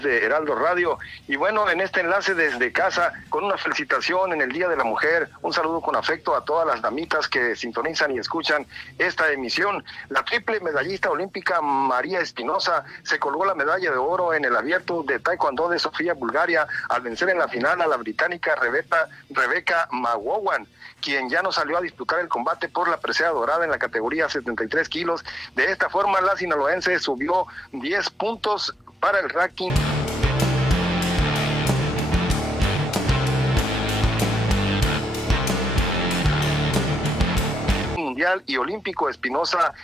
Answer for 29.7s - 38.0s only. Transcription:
Already playing: D3 E4 A4
29.76 D1 D2, kick, ride
29.92 D1 D2
30.08 ride
30.23 C2 C3, kick
30.40 snare, ride
30.71 F1 F2, kick, ride
31.02 ride
31.18 D1 D2, kick
31.36 ride
31.65 C2 C3, ride
31.69 snare
31.82 D1 D2
31.97 D1 D2, ride
32.13 F1 F2, kick
32.30 D1 D2, kick, ride
32.60 G1 G2, kick, ride
32.64 G2
32.77 D1 D2
32.93 snare, ride
33.08 C2 C3, kick
33.27 ride
33.57 G#1 G#2, kick, ride
33.89 ride
34.04 A1 A2, kick
34.19 snare, ride
34.51 G1 G2, kick, ride
34.82 D1 D2, kick, ride
34.98 D1 D2
35.14 ride
35.30 C2 C3, kick
35.47 snare, ride
35.77 F1 F2, kick, ride
36.11 ride
36.24 D1 D2, kick
36.42 ride
36.72 C2 C3, ride
36.76 snare
36.88 D1 D2
37.03 D1 D2, ride
37.20 F1 F2, kick
37.36 D1 D2, kick, ride
37.68 G1 G2, kick, ride
37.83 D1 D2

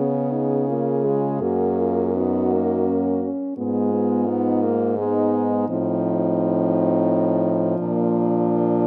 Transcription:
Already playing: C#3 B3 C#4 G#4
0.33 D#4
0.68 A#3 F4
1.04 G#3
1.41 F#2 A#3 F#4
1.80 F4
2.14 B3 D#4 F#4
2.52 A#3
2.87 C#4
3.23 C#4
3.57 G#2 G#3 B3 F4
3.93 B3
4.27 B3 D#4
4.62 A#3
4.96 G#3 B3 D#4
5.69 A2 F3 C4 D#4
7.78 A#2 A#3 D4

